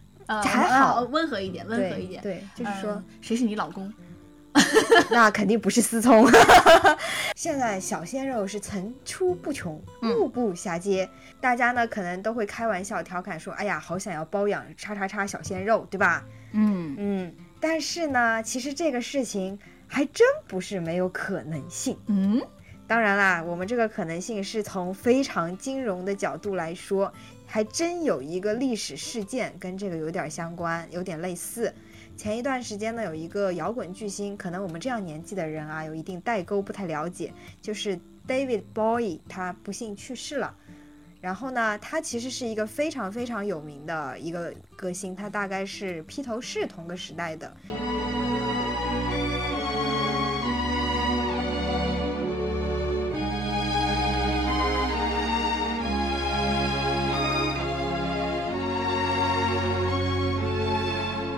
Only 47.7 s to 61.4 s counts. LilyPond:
<<
  \new Staff \with { instrumentName = "Violin section" } { \time 3/4 \key b \dorian \tempo 4 = 67 b''4. d'''8 cis'''4 | b''4 fis''4 r4 | \key des \major aes''4. c'''8 bes''4 | aes''4. ees'''8 f''4 |
bes''4. des'''8 a''4 | }
  \new Staff \with { instrumentName = "Violin section" } { \time 3/4 \key b \dorian << { fis''4 gis''8 fis''4. | fis''4 d''4 d''4 | \key des \major ges''2. | f''2 f''8 ees''8 |
des''2 des''4 | } \\ { a'4 b'4 a'8 gis'8 | fis'4 b'4 a'4 | aes'2. | aes'2 aes'4 |
ges'4 ges'4 a'4 | } >> }
  \new Staff \with { instrumentName = "Viola section" } { \time 3/4 \key b \dorian << { d'8 cis'8 d'2 | d'2 fis'4 | \key des \major ees'2. | f'2 f'4 |
ges'2 ges'8 f'8 | } \\ { gis4 fis4 a4 | b4 b4 fis4 | ees'2. | des'2 des'4 |
des'2 des'4 | } >> }
  \new Staff \with { instrumentName = "Cello section" } { \time 3/4 \key b \dorian b4. d'8 cis'4 | b4 fis4 r4 | \key des \major aes4. c'8 bes4 | aes4. ees'8 f4 |
bes4. des'8 a4 | }
  \new Staff \with { instrumentName = "Double bass section" } { \clef bass \time 3/4 \key b \dorian b,,2 cis,4 | d,2. | \key des \major c,2. | des,2. |
ges,,2. | }
>>